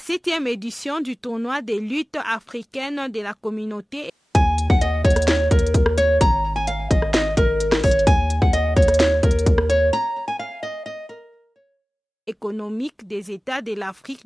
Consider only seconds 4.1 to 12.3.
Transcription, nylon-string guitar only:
4.35 4.68 G#5 loud
4.70 4.79 F#5 medium
4.81 5.01 D#5 medium
5.05 5.24 C#5 medium
5.28 5.47 C#5 medium
5.51 5.95 A#4 medium
5.98 6.17 C#5 loud
6.21 6.54 A#5 loud
6.56 6.65 G#5 medium
6.68 6.87 F5 medium
6.91 7.10 D#5 medium
7.14 7.33 D#5 medium
7.37 7.81 A#4 medium
7.84 8.03 C#5 medium
8.07 8.40 G#5 loud
8.42 8.51 F#5 medium
8.53 8.73 D#5 medium
8.76 8.96 C#5 medium
9.00 9.19 C#5 medium
9.23 9.67 A#4 medium
9.70 9.89 C#5 loud
9.93 10.26 A#5 loud
10.28 10.37 G#5 medium
10.39 10.59 F5 medium
10.63 10.82 D#5 medium
10.86 11.05 D#5 medium
11.09 11.53 A#4 medium
11.56 11.75 C#5 medium

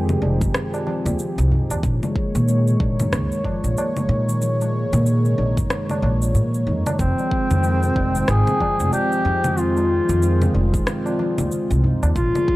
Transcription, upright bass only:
0.00 0.15 F2 medium
0.22 0.45 F1 medium
1.05 1.14 D#2 medium
1.38 1.57 C2 medium
1.70 1.79 D#2 medium
1.83 1.96 A#1 medium
2.35 2.73 A#2 loud
2.80 3.03 A#1 medium
3.12 3.25 C#2 medium
3.64 3.72 A#1 medium
4.09 4.82 A#2 medium
4.93 5.31 A#2 loud
5.38 5.61 A#1 medium
6.02 6.36 A#1 medium
6.34 6.68 A#2 medium
6.67 6.80 F2 medium
6.99 7.12 F1 medium
7.51 7.89 F2 loud
7.96 8.19 F1 medium
8.28 8.41 G#1 loud
8.80 8.88 F1 medium
9.25 9.98 F2 medium
10.09 10.47 F2 medium
10.54 10.78 F1 medium
11.38 11.47 D#2 medium
11.71 11.89 C2 medium
12.03 12.11 D#2 medium
12.16 12.28 A#1 loud

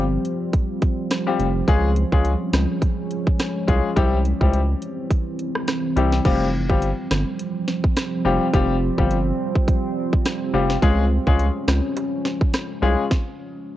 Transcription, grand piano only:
1.27 1.44 G3 medium
1.27 1.44 C4 medium
1.27 1.44 F4 medium
1.27 1.45 G4 medium
1.68 1.88 G#3 medium
1.68 1.88 C#4 medium
1.68 1.88 F4 medium
1.68 1.88 G#4 loud
2.12 2.30 G#3 medium
2.12 2.30 C#4 medium
2.12 2.30 F4 medium
2.12 2.30 G#4 medium
3.68 3.88 G#3 medium
3.68 3.88 C#4 medium
3.68 3.88 F4 medium
3.68 3.88 G#4 medium
3.96 4.16 G3 medium
3.96 4.16 C4 medium
3.96 4.17 E4 medium
3.96 4.17 G4 loud
4.41 4.59 G3 medium
4.41 4.59 C4 medium
4.41 4.59 E4 medium
4.41 4.59 G4 medium
5.96 6.16 G3 medium
5.96 6.16 C4 medium
5.96 6.17 E4 medium
5.96 6.17 G4 medium
6.25 6.45 G3 medium
6.25 6.45 C4 medium
6.25 6.45 F4 medium
6.25 6.45 G4 loud
6.69 6.87 G3 medium
6.69 6.87 C4 medium
6.69 6.87 F4 medium
6.69 6.87 G4 medium
8.25 8.45 G3 medium
8.25 8.45 C4 medium
8.25 8.45 F4 medium
8.25 8.45 G4 medium
8.54 8.74 G3 medium
8.54 8.74 C4 medium
8.54 8.74 F4 medium
8.54 8.74 G4 loud
8.98 9.16 G3 medium
8.98 9.16 C4 medium
8.98 9.16 F4 medium
8.98 9.16 G4 medium
10.53 10.74 G3 medium
10.53 10.74 C4 medium
10.53 10.74 F4 medium
10.53 10.74 G4 medium
10.82 11.02 G#3 loud
10.82 11.02 C#4 medium
10.82 11.02 F4 medium
10.82 11.02 G#4 loud
11.27 11.44 G#3 medium
11.27 11.44 C#4 medium
11.27 11.45 F4 medium
11.27 11.45 G#4 medium
12.82 13.02 G#3 medium
12.82 13.02 C#4 medium
12.82 13.02 F4 medium
12.82 13.02 G#4 medium

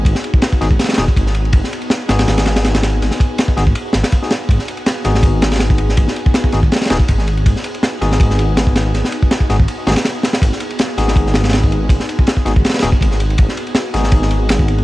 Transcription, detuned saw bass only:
0.05 0.14 G#1 loud
0.61 0.78 G#1 medium
0.98 1.07 D#1 medium
1.16 1.52 G#1 medium
1.53 1.62 G#1 loud
2.09 2.26 G#1 medium
2.27 3.00 G#1 loud
3.01 3.10 G#1 loud
3.57 3.74 G#1 medium
3.94 4.03 G#1 medium
4.49 4.58 G#1 loud
5.05 5.22 G#1 medium
5.23 5.96 G#1 loud
5.97 6.06 G#1 loud
6.53 6.70 G#1 medium
6.90 6.99 D#1 medium
7.09 7.45 G#1 medium
7.46 7.55 G#1 loud
8.01 8.18 G#1 medium
8.20 8.93 G#1 loud
8.94 9.03 G#1 loud
9.49 9.66 G#1 medium
9.87 9.95 G#1 medium
10.42 10.51 G#1 loud
10.98 11.14 G#1 medium
11.16 11.89 G#1 loud
11.89 11.99 G#1 loud
12.46 12.63 G#1 medium
12.83 12.92 D#1 medium
13.01 13.37 G#1 medium
13.39 13.48 G#1 loud
13.94 14.11 G#1 medium
14.12 14.84 G#1 loud

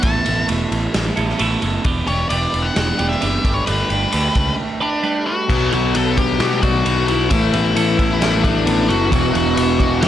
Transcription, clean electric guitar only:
0.03 0.46 A3 medium
0.03 0.26 B3 medium
0.03 0.25 E4 medium
0.03 0.23 A4 medium
0.24 0.48 B3 medium
0.24 0.49 E4 medium
0.24 0.48 A4 medium
0.47 1.37 A3 medium
0.47 1.18 B3 medium
0.47 1.16 E4 medium
0.47 1.15 A4 medium
1.16 1.40 B3 medium
1.16 1.39 E4 medium
1.16 1.40 A4 medium
1.39 1.84 A3 medium
1.39 1.63 B3 medium
1.39 1.62 E4 loud
1.39 1.61 A4 medium
1.62 1.85 B3 medium
1.62 1.84 E4 medium
1.62 1.84 A4 medium
1.85 2.29 E3 medium
1.85 2.09 B3 medium
1.85 2.08 D4 medium
1.85 2.07 G4 medium
2.07 2.31 B3 medium
2.07 2.31 D4 medium
2.07 2.32 G4 medium
2.30 3.20 E3 medium
2.30 3.00 B3 medium
2.30 2.99 D4 medium
2.30 2.97 G4 medium
2.98 3.21 B3 medium
2.98 3.22 D4 medium
2.98 3.22 G4 medium
3.21 3.43 E3 medium
3.21 3.45 B3 medium
3.21 3.44 D4 medium
3.21 3.43 G4 medium
3.43 3.65 G3 medium
3.43 3.66 A3 medium
3.43 3.66 D4 medium
3.43 3.66 G4 medium
3.43 3.67 B4 medium
3.66 4.12 G3 medium
3.66 4.10 A3 medium
3.66 3.90 D4 medium
3.66 3.89 G4 medium
3.66 3.88 B4 medium
3.89 4.11 D4 medium
3.89 4.12 G4 medium
3.89 4.13 B4 medium
4.12 5.02 A3 medium
4.12 4.82 D4 medium
4.12 4.81 G4 medium
4.12 4.79 B4 medium
4.81 5.03 D4 medium
4.81 5.03 G4 medium
4.81 5.04 B4 medium
5.03 5.47 G3 medium
5.03 5.48 A3 medium
5.03 5.28 D4 loud
5.03 5.27 G4 medium
5.03 5.25 B4 medium
5.27 5.49 D4 soft
5.27 5.49 G4 medium
5.27 5.48 B4 medium
5.50 6.63 B2 medium
5.72 6.86 B3 medium
6.17 6.62 D4 medium
6.40 7.07 F#4 medium
6.64 7.31 D4 medium
6.86 7.34 B3 medium
7.09 7.31 F#4 medium
7.31 8.44 A3 medium
7.53 8.65 B3 medium
7.76 8.20 A4 medium
7.99 8.43 E4 medium
8.21 8.88 A4 medium
8.44 9.12 E4 medium
8.66 9.33 B3 medium
8.89 9.12 A4 medium
9.11 10.07 E3 medium
9.34 10.07 B3 medium
9.79 10.07 D4 medium
10.01 10.07 G4 medium

